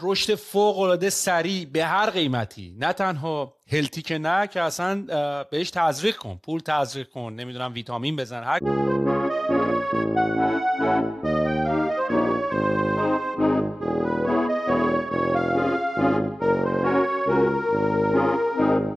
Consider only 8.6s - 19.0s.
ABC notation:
X:1
M:3/4
L:1/16
Q:"Swing" 1/4=139
K:Db
V:1 name="Accordion"
A2 c2 d2 e2 d4 | ^c2 ^f8 z2 | e2 =g2 f2 e c d4 | c8 z4 |
^G2 =B2 d2 e2 d4 | d2 f8 z2 | B2 c2 d4 B4- | B8- B2 z2 |]
V:2 name="Accordion"
z4 [DFA]2 z2 [DFA]2 z2 | z4 [^C=E=A]2 z2 [CEA]2 z2 | z4 [B,E=G]2 z2 [B,EG]2 z2 | z4 [CEA]2 z2 [CEA]2 z2 |
z4 [=B,=E^G]2 z2 [B,EG]2 z2 | z4 [DFA]2 z2 [DFA]2 z2 | z4 [DGB]2 z2 [DGB]2 z2 | z4 [DFA]2 z2 [CEA]2 z2 |]
V:3 name="Tuba" clef=bass
D,,8 B,,,4 | =A,,,8 A,,,4 | E,,8 B,,,4 | A,,,8 A,,,4 |
=E,,,8 E,,,4 | F,,,8 A,,,4 | G,,,8 D,,4 | A,,,8 A,,,4 |]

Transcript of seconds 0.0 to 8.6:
رشد فوق العاده سریع به هر قیمتی نه تنها هلتی که نه که اصلا بهش تزریق کن. پول تزریق کن نمی‌دونم ویتامین بزن هر